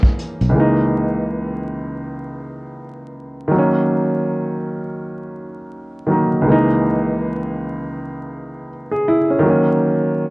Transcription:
0, 0, Header, 1, 4, 480
1, 0, Start_track
1, 0, Tempo, 740741
1, 353, Time_signature, 4, 2, 24, 8
1, 6677, End_track
2, 0, Start_track
2, 0, Title_t, "Upright piano"
2, 0, Program_c, 0, 0
2, 0, Control_c, 0, 64, 127
2, 0, Note_on_c, 0, 52, 57
2, 0, Note_on_c, 0, 58, 54
2, 0, Note_on_c, 0, 61, 58
2, 0, Note_on_c, 0, 63, 66
2, 0, Note_on_c, 0, 68, 73
2, 81, Note_off_c, 0, 68, 0
2, 87, Note_off_c, 0, 52, 0
2, 89, Note_off_c, 0, 58, 0
2, 90, Note_off_c, 0, 63, 0
2, 92, Note_off_c, 0, 61, 0
2, 321, Note_on_c, 0, 37, 67
2, 339, Note_on_c, 0, 52, 55
2, 354, Note_on_c, 0, 56, 57
2, 361, Control_c, 0, 64, 0
2, 372, Note_on_c, 0, 58, 55
2, 388, Note_on_c, 0, 63, 69
2, 477, Control_c, 0, 64, 127
2, 2231, Note_off_c, 0, 37, 0
2, 2240, Note_off_c, 0, 52, 0
2, 2247, Note_off_c, 0, 56, 0
2, 2252, Note_on_c, 0, 51, 66
2, 2256, Note_off_c, 0, 58, 0
2, 2264, Note_off_c, 0, 63, 0
2, 2275, Note_on_c, 0, 54, 64
2, 2281, Control_c, 0, 64, 0
2, 2299, Note_on_c, 0, 58, 56
2, 2320, Note_on_c, 0, 61, 71
2, 2398, Control_c, 0, 64, 127
2, 3916, Note_off_c, 0, 51, 0
2, 3928, Note_off_c, 0, 54, 0
2, 3930, Note_on_c, 0, 51, 58
2, 3940, Note_off_c, 0, 58, 0
2, 3940, Note_on_c, 0, 54, 48
2, 3950, Note_off_c, 0, 61, 0
2, 3951, Note_on_c, 0, 58, 45
2, 3962, Note_on_c, 0, 63, 55
2, 4158, Note_on_c, 0, 37, 61
2, 4164, Note_off_c, 0, 51, 0
2, 4173, Note_on_c, 0, 51, 47
2, 4186, Note_off_c, 0, 54, 0
2, 4191, Note_on_c, 0, 56, 60
2, 4192, Note_off_c, 0, 58, 0
2, 4197, Note_off_c, 0, 63, 0
2, 4201, Control_c, 0, 64, 0
2, 4207, Note_on_c, 0, 58, 61
2, 4216, Note_on_c, 0, 52, 61
2, 4224, Note_on_c, 0, 63, 85
2, 4235, Note_off_c, 0, 51, 0
2, 4318, Control_c, 0, 64, 127
2, 5622, Note_off_c, 0, 63, 0
2, 5777, Note_on_c, 0, 68, 61
2, 5866, Note_off_c, 0, 68, 0
2, 5885, Note_on_c, 0, 64, 72
2, 6019, Note_off_c, 0, 64, 0
2, 6028, Note_on_c, 0, 61, 57
2, 6069, Note_off_c, 0, 37, 0
2, 6085, Note_on_c, 0, 51, 73
2, 6086, Note_off_c, 0, 56, 0
2, 6094, Note_off_c, 0, 58, 0
2, 6098, Note_off_c, 0, 52, 0
2, 6109, Note_on_c, 0, 54, 58
2, 6120, Control_c, 0, 64, 0
2, 6129, Note_on_c, 0, 58, 56
2, 6143, Note_off_c, 0, 61, 0
2, 6152, Note_on_c, 0, 61, 68
2, 6227, Control_c, 0, 64, 127
2, 6677, Note_off_c, 0, 51, 0
2, 6677, Note_off_c, 0, 54, 0
2, 6677, Note_off_c, 0, 58, 0
2, 6677, Note_off_c, 0, 61, 0
2, 6677, End_track
3, 0, Start_track
3, 0, Title_t, "Fingered electric bass"
3, 0, Program_c, 1, 33
3, 266, Note_on_c, 1, 35, 88
3, 345, Note_off_c, 1, 35, 0
3, 6677, End_track
4, 0, Start_track
4, 0, Title_t, "Drums"
4, 18, Note_on_c, 9, 36, 84
4, 83, Note_off_c, 9, 36, 0
4, 121, Note_on_c, 9, 42, 57
4, 186, Note_off_c, 9, 42, 0
4, 265, Note_on_c, 9, 42, 35
4, 329, Note_off_c, 9, 42, 0
4, 6677, End_track
0, 0, End_of_file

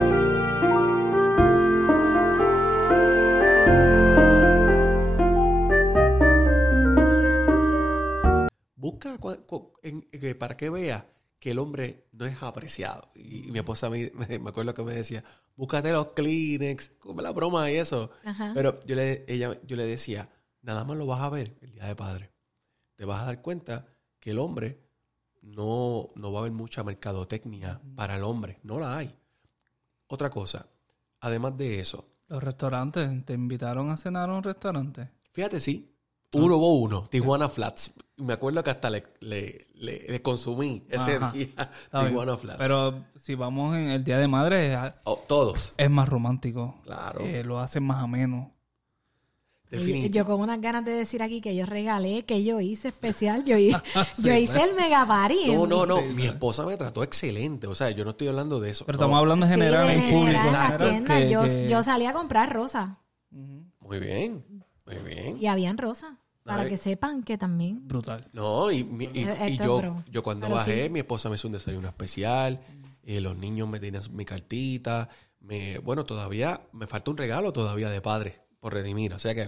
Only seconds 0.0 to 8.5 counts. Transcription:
0, 0, Header, 1, 6, 480
1, 0, Start_track
1, 0, Key_signature, -3, "minor"
1, 0, Tempo, 508475
1, 1302, Time_signature, 9, 3, 24, 8
1, 8011, End_track
2, 0, Start_track
2, 0, Title_t, "Celesta"
2, 0, Program_c, 0, 8
2, 672, Note_on_c, 0, 82, 58
2, 715, Note_on_c, 0, 86, 46
2, 762, Note_on_c, 0, 89, 49
2, 1509, Note_off_c, 0, 82, 0
2, 1531, Note_off_c, 0, 86, 0
2, 1554, Note_off_c, 0, 89, 0
2, 5060, Note_on_c, 0, 79, 45
2, 5665, Note_on_c, 0, 77, 46
2, 5823, Note_off_c, 0, 79, 0
2, 7078, Note_off_c, 0, 77, 0
2, 7295, Note_on_c, 0, 74, 45
2, 7977, Note_off_c, 0, 74, 0
2, 8011, End_track
3, 0, Start_track
3, 0, Title_t, "Clarinet"
3, 0, Program_c, 1, 71
3, 0, Note_on_c, 1, 72, 76
3, 111, Note_on_c, 1, 70, 69
3, 125, Note_off_c, 1, 72, 0
3, 809, Note_off_c, 1, 70, 0
3, 1061, Note_on_c, 1, 67, 81
3, 2259, Note_on_c, 1, 69, 89
3, 2274, Note_off_c, 1, 67, 0
3, 2741, Note_on_c, 1, 72, 88
3, 2755, Note_off_c, 1, 69, 0
3, 3224, Note_on_c, 1, 74, 92
3, 3239, Note_off_c, 1, 72, 0
3, 3471, Note_on_c, 1, 72, 99
3, 3485, Note_off_c, 1, 74, 0
3, 5145, Note_off_c, 1, 72, 0
3, 5386, Note_on_c, 1, 74, 81
3, 5492, Note_off_c, 1, 74, 0
3, 5624, Note_on_c, 1, 75, 88
3, 5731, Note_off_c, 1, 75, 0
3, 5864, Note_on_c, 1, 74, 95
3, 6029, Note_off_c, 1, 74, 0
3, 6029, Note_on_c, 1, 74, 55
3, 6102, Note_on_c, 1, 72, 81
3, 6116, Note_off_c, 1, 74, 0
3, 6466, Note_on_c, 1, 70, 72
3, 6481, Note_off_c, 1, 72, 0
3, 6583, Note_on_c, 1, 72, 79
3, 6597, Note_off_c, 1, 70, 0
3, 6816, Note_off_c, 1, 72, 0
3, 6821, Note_on_c, 1, 72, 77
3, 7071, Note_on_c, 1, 67, 80
3, 7086, Note_off_c, 1, 72, 0
3, 7790, Note_on_c, 1, 70, 75
3, 7804, Note_off_c, 1, 67, 0
3, 8011, Note_off_c, 1, 70, 0
3, 8011, End_track
4, 0, Start_track
4, 0, Title_t, "Grand piano"
4, 0, Program_c, 2, 0
4, 104, Note_on_c, 2, 67, 71
4, 532, Note_off_c, 2, 67, 0
4, 586, Note_on_c, 2, 65, 73
4, 1013, Note_off_c, 2, 65, 0
4, 1058, Note_on_c, 2, 67, 60
4, 1274, Note_off_c, 2, 67, 0
4, 1300, Note_on_c, 2, 65, 77
4, 1729, Note_off_c, 2, 65, 0
4, 1782, Note_on_c, 2, 63, 67
4, 1996, Note_off_c, 2, 63, 0
4, 2024, Note_on_c, 2, 65, 71
4, 2237, Note_off_c, 2, 65, 0
4, 2261, Note_on_c, 2, 67, 79
4, 2690, Note_off_c, 2, 67, 0
4, 2737, Note_on_c, 2, 65, 75
4, 3167, Note_off_c, 2, 65, 0
4, 3216, Note_on_c, 2, 67, 74
4, 3432, Note_off_c, 2, 67, 0
4, 3457, Note_on_c, 2, 65, 78
4, 3887, Note_off_c, 2, 65, 0
4, 3937, Note_on_c, 2, 63, 72
4, 4153, Note_off_c, 2, 63, 0
4, 4176, Note_on_c, 2, 65, 70
4, 4392, Note_off_c, 2, 65, 0
4, 4417, Note_on_c, 2, 67, 74
4, 4847, Note_off_c, 2, 67, 0
4, 4898, Note_on_c, 2, 65, 75
4, 5328, Note_off_c, 2, 65, 0
4, 5377, Note_on_c, 2, 67, 65
4, 5593, Note_off_c, 2, 67, 0
4, 5617, Note_on_c, 2, 67, 71
4, 5832, Note_off_c, 2, 67, 0
4, 5859, Note_on_c, 2, 63, 61
4, 6074, Note_off_c, 2, 63, 0
4, 6099, Note_on_c, 2, 62, 61
4, 6314, Note_off_c, 2, 62, 0
4, 6337, Note_on_c, 2, 60, 61
4, 6553, Note_off_c, 2, 60, 0
4, 6580, Note_on_c, 2, 63, 73
4, 7009, Note_off_c, 2, 63, 0
4, 7060, Note_on_c, 2, 63, 65
4, 7488, Note_off_c, 2, 63, 0
4, 7776, Note_on_c, 2, 66, 72
4, 7992, Note_off_c, 2, 66, 0
4, 8011, End_track
5, 0, Start_track
5, 0, Title_t, "String section"
5, 0, Program_c, 3, 48
5, 0, Note_on_c, 3, 50, 60
5, 0, Note_on_c, 3, 58, 62
5, 0, Note_on_c, 3, 67, 72
5, 1260, Note_off_c, 3, 50, 0
5, 1260, Note_off_c, 3, 58, 0
5, 1275, Note_off_c, 3, 67, 0
5, 1300, Note_on_c, 3, 57, 64
5, 1302, Note_on_c, 3, 48, 73
5, 1303, Note_on_c, 3, 65, 67
5, 5581, Note_off_c, 3, 48, 0
5, 5581, Note_off_c, 3, 57, 0
5, 5582, Note_off_c, 3, 65, 0
5, 8011, End_track
6, 0, Start_track
6, 0, Title_t, "Upright bass"
6, 0, Program_c, 4, 32
6, 0, Note_on_c, 4, 34, 78
6, 1265, Note_off_c, 4, 34, 0
6, 1306, Note_on_c, 4, 29, 71
6, 3425, Note_off_c, 4, 29, 0
6, 3457, Note_on_c, 4, 29, 78
6, 5580, Note_off_c, 4, 29, 0
6, 5619, Note_on_c, 4, 36, 61
6, 7741, Note_off_c, 4, 36, 0
6, 7777, Note_on_c, 4, 39, 72
6, 8011, Note_off_c, 4, 39, 0
6, 8011, End_track
0, 0, End_of_file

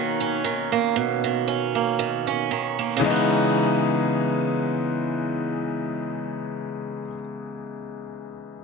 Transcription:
0, 0, Header, 1, 3, 480
1, 0, Start_track
1, 0, Tempo, 1034483
1, 1403, Time_signature, 4, 2, 24, 8
1, 4007, End_track
2, 0, Start_track
2, 0, Title_t, "Grand piano"
2, 0, Program_c, 0, 0
2, 0, Control_c, 0, 64, 127
2, 0, Note_on_c, 0, 51, 64
2, 0, Note_on_c, 0, 58, 54
2, 0, Note_on_c, 0, 61, 66
2, 0, Note_on_c, 0, 66, 76
2, 0, Note_on_c, 0, 73, 102
2, 901, Note_off_c, 0, 73, 0
2, 907, Note_off_c, 0, 66, 0
2, 1390, Note_on_c, 0, 49, 84
2, 1396, Note_on_c, 0, 52, 79
2, 1404, Note_on_c, 0, 56, 83
2, 1409, Control_c, 0, 64, 0
2, 1410, Note_off_c, 0, 51, 0
2, 1411, Note_off_c, 0, 58, 0
2, 1411, Note_on_c, 0, 59, 77
2, 1412, Note_off_c, 0, 61, 0
2, 1418, Note_on_c, 0, 63, 91
2, 1483, Control_c, 0, 64, 127
2, 3262, Note_off_c, 0, 49, 0
2, 3269, Note_off_c, 0, 52, 0
2, 3276, Note_off_c, 0, 56, 0
2, 3284, Note_off_c, 0, 59, 0
2, 3291, Note_off_c, 0, 63, 0
2, 4007, End_track
3, 0, Start_track
3, 0, Title_t, "Steel-string acoustic guitar"
3, 0, Program_c, 1, 25
3, 0, Note_on_c, 1, 47, 84
3, 0, Note_on_c, 1, 51, 76
3, 0, Note_on_c, 1, 58, 58
3, 0, Note_on_c, 1, 61, 70
3, 93, Note_off_c, 1, 61, 0
3, 94, Note_on_c, 1, 61, 68
3, 204, Note_off_c, 1, 51, 0
3, 206, Note_on_c, 1, 51, 65
3, 329, Note_off_c, 1, 58, 0
3, 334, Note_on_c, 1, 58, 67
3, 439, Note_off_c, 1, 47, 0
3, 445, Note_on_c, 1, 47, 85
3, 573, Note_off_c, 1, 51, 0
3, 575, Note_on_c, 1, 51, 61
3, 682, Note_off_c, 1, 61, 0
3, 684, Note_on_c, 1, 61, 73
3, 807, Note_off_c, 1, 58, 0
3, 812, Note_on_c, 1, 58, 61
3, 921, Note_off_c, 1, 51, 0
3, 923, Note_on_c, 1, 51, 74
3, 1052, Note_off_c, 1, 61, 0
3, 1054, Note_on_c, 1, 61, 69
3, 1162, Note_off_c, 1, 51, 0
3, 1164, Note_on_c, 1, 51, 65
3, 1288, Note_off_c, 1, 58, 0
3, 1293, Note_on_c, 1, 58, 63
3, 1374, Note_off_c, 1, 47, 0
3, 1376, Note_on_c, 1, 49, 85
3, 1410, Note_off_c, 1, 51, 0
3, 1411, Note_on_c, 1, 52, 83
3, 1438, Note_off_c, 1, 58, 0
3, 1439, Note_on_c, 1, 59, 86
3, 1464, Note_off_c, 1, 61, 0
3, 1466, Note_on_c, 1, 63, 86
3, 3267, Note_off_c, 1, 49, 0
3, 3302, Note_off_c, 1, 52, 0
3, 3330, Note_off_c, 1, 59, 0
3, 3357, Note_off_c, 1, 63, 0
3, 4007, End_track
0, 0, End_of_file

